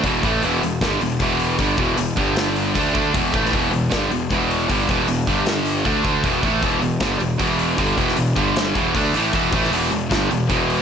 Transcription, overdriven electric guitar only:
X:1
M:4/4
L:1/8
Q:1/4=155
K:Em
V:1 name="Overdriven electric guitar" clef=bass
[E,,B,,E,] [A,,E,A,] [E,,B,,E,] [E,,B,,] [G,,D,G,] [E,,B,,] [E,,B,,E,]2 | [G,,D,G,] [E,,B,,E,] [E,,B,,] [G,,D,G,]3 [D,A,D] [D,A,D] | [E,,B,,E,] [A,,E,A,] [E,,B,,E,] [E,,B,,] [G,,D,G,] [E,,B,,] [E,,B,,E,]2 | [G,,D,G,] [E,,B,,E,] [E,,B,,] [G,,D,G,]3 [D,A,D] [D,A,D] |
[E,,B,,E,] [A,,E,A,] [E,,B,,E,] [E,,B,,] [G,,D,G,] [E,,B,,] [E,,B,,E,]2 | [G,,D,G,] [E,,B,,E,] [E,,B,,] [G,,D,G,]2 [E,,B,,E,] [D,A,D] [A,,E,A,] | [E,,B,,E,] [A,,E,A,] [E,,B,,E,] [E,,B,,] [G,,D,G,] [E,,B,,] [E,,B,,E,]2 |]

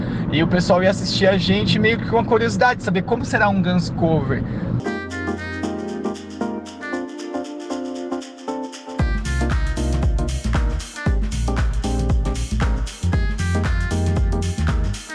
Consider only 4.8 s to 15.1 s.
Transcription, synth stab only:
X:1
M:4/4
L:1/16
Q:"Swing 16ths" 1/4=116
K:Fdor
V:1 name="Synth stab"
[A,B,EFG] z2 [A,B,EFG] z2 [A,B,EFG]3 [A,B,EFG] z2 [A,B,EFB] z3 | [CDF] z2 [CDF] z2 [CDF]3 [CDF] z2 [CD=A] z3 | [B,DEF] z2 [B,DEF] z2 [B,DEF]3 [B,DEF] z2 [B,DEB] z3 | [A,CDG] z2 [A,CDG] z2 [A,CDG]3 [A,CDG] z2 [A,CDB] z3 |
[A,B,EG] z2 [A,B,EG] z2 [A,B,EG]3 [A,B,EG] z2 [A,B,EB] z3 |]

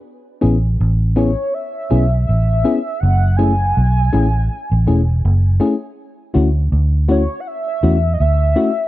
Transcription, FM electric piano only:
X:1
M:4/4
L:1/8
Q:"Swing 16ths" 1/4=81
K:A
V:1 name="FM electric piano"
z [B,CEG] z [B,CEG] z [B,CEG] z [B,CEG] | z [A,CEG] z [A,CEG] z [A,CEG] z [A,CEG] | z [A,CEF] z [A,CEF] z [A,CEF] z [A,CEF] |]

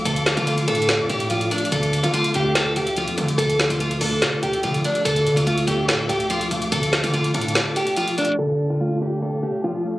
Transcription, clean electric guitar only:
X:1
M:4/4
L:1/8
Q:1/4=144
K:Dm
V:1 name="Clean electric guitar"
[D,F,A,d]2 A, D d2 F, A, | D,2 A, D d2 F, A, | D,2 A, D d2 F, A, | D,2 A, D d2 F, A, |
D,2 A, D d2 F, A, | D,2 A, D d2 F, A, |]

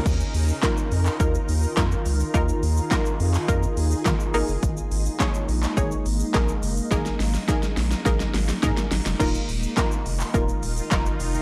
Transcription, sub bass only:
X:1
M:4/4
L:1/16
Q:1/4=105
K:Abdor
V:1 name="Sub bass" clef=bass
E,,2 E,,2 z2 F,,2 E,,2 E,,2 F,,2 D,,2 | E,,2 E,,2 z2 F,,2 F,,2 E,,2 E, z A,,, G,,, | A,,,2 A,,,2 z2 B,,,2 A,,,2 A,,,2 B,,,2 G,,,2 | A,,,2 A,,,2 z2 B,,,2 B,,,2 A,,,2 A,, z A,,, F,,, |
E,,,2 E,,,2 z2 F,,,2 E,,,2 E,,,2 F,,,2 F,,,2 |]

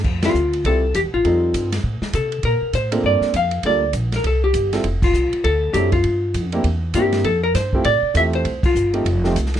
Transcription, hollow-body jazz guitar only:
X:1
M:4/4
L:1/8
Q:"Swing" 1/4=200
K:F
V:1 name="Hollow-body jazz guitar"
z F3 A2 G F- | F3 z3 A2 | B2 c2 d2 f2 | d2 z B A G2 z |
z F3 A2 G F- | F3 z3 G2 | A B c2 d2 e c- | c F6 z |]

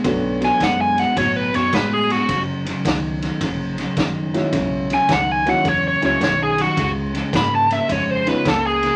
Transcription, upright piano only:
X:1
M:4/4
L:1/8
Q:"Swing" 1/4=107
K:F#mix
V:1 name="Upright piano"
[=A,B,C=DF]3 z4 z | z6 z [G,A,CEF]- | [G,A,CEF]2 z [G,A,CEF] z [G,A,CEF] z2 | z4 z [G,B,CD^E] z2 |]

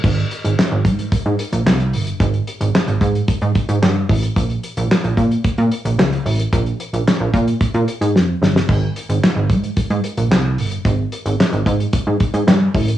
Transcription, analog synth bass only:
X:1
M:4/4
L:1/16
Q:1/4=111
K:Ab
V:1 name="Analog synth bass" clef=bass
A,,,2 z A,,, z A,,, A,,2 A,, A,, z B,,, C,,2 G,,,2 | A,,,2 z A,,, z A,,, A,,2 A,, A,, z A,, G,,2 =A,,,2 | B,,,2 z B,,, z B,,, B,,2 B,, B,, z B,,, D,,2 =A,,,2 | B,,,2 z B,,, z B,,, B,,2 B,, B,, z A,, F,,2 G,,,2 |
A,,,2 z A,,, z A,,, A,,2 A,, A,, z B,,, C,,2 G,,,2 | A,,,2 z A,,, z A,,, A,,2 A,, A,, z A,, G,,2 =A,,,2 |]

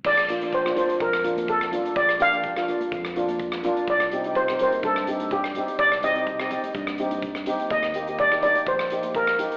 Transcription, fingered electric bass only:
X:1
M:4/4
L:1/8
Q:"Swing 16ths" 1/4=125
K:Bb
V:1 name="Fingered electric bass" clef=bass
B,,,4 F,,4 | B,,,4 F,,4 | C,,4 G,,4 | C,,4 G,,4 |
E,,4 B,,,4 |]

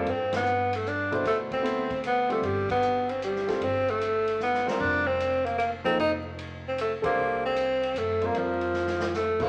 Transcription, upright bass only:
X:1
M:3/4
L:1/8
Q:"Swing" 1/4=152
K:Gmix
V:1 name="Upright bass" clef=bass
G,,6 | D,,6 | G,,,4- G,,, z | G,,,4- G,,, z |
F,,,6 | F,,,4- F,,, z | C,,4 ^F,,2 | F,,6 |]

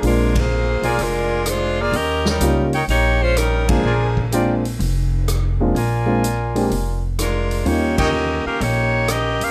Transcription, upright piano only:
X:1
M:4/4
L:1/8
Q:"Swing" 1/4=126
K:Bbmix
V:1 name="Upright piano"
[A,B,CDF] z6 z | z2 [G,B,_DEF] z4 [A,B,C=DF] | z2 [A,B,CDF] z4 [A,B,CDF] | z [A,B,CDF] z [A,B,CDG] z4 |
[G,B,_DEF]4- [G,B,DEF] z3 |]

